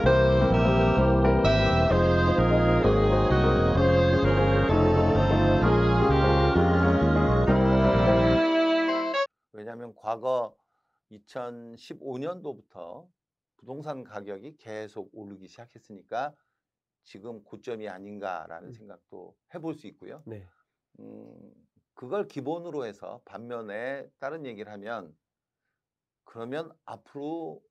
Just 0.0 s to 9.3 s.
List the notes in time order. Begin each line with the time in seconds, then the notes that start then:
0.04 C2 C3 E3 G3 A#3 C4 E4 G4 A#4 C5
0.41 G3 C4 E4 A#4
0.50 A#1 G4 A#4 E5
0.65 G3 C4 E4 G4
0.97 C2 G3 C4 E4 C5
1.24 G3 C4 E4 A#4
1.44 G#1 G4 A#4 E5
1.58 G3 C4 E4 G4
1.71 E1
1.89 F1 F3 G#3 C4 D#4 F4 G#4 C5
2.27 G#3 D#4 F4 C5
2.38 A#1 D#4 A#4
2.50 G#3 D#4 F4 D#5
2.84 G#1 G#2 F#3 G#3 A#3 C4 D#4 F#4 G4 G#4 A#4
2.91 G#4
3.11 G#3 C4 F#4 C5
3.30 C2 F#4 C5 D#5
3.43 G#3 C4 F#4 A#4
3.57 E1
3.75 F1 F3 G#3 C#4 F4 G4 G#4 C5
3.84 G#4
4.12 G#3 C#4 F4 C5
4.22 G1 C#4 A#4
4.37 G#3 C#4 F4 C5
4.69 F1 A3 C4 D#4 F4 A4 C#5
4.73 C#3 F3 D#4 A4
4.96 A3 D#4 F4 C#5
5.15 G1 D#4 A4 C5
5.30 A3 D#4 F4 C5
5.61 A#1 A#2 G#3 C#4 F4 G#4 A#4
5.99 G#3 C#4 F4 G4
6.09 C#2 C#4 G4
6.22 G#3 C#4 F4 C5
6.55 F2 G#3 C#4 F4 G4
6.83 G#3 C#4 F4 C#5
7.01 D#2
7.16 G#3 C#4 F4 G#4
7.28 B1
7.47 C2 C3 G3 A#3 C4 E4 A#4
7.84 G3 C4 E4 A#4
7.93 A#1
8.07 G3 C4 E4 C5
8.87 C5
9.14 C#5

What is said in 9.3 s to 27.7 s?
왜냐하면 과거 2015년도부터 부동산 가격이 계속 오르기 시작했으니까 지금 고점이 아닌가라는 음. 생각도 해볼 수 있고요. 네. 음, 그걸 기본으로 해서 반면에 다른 얘기를 하면 그러면 앞으로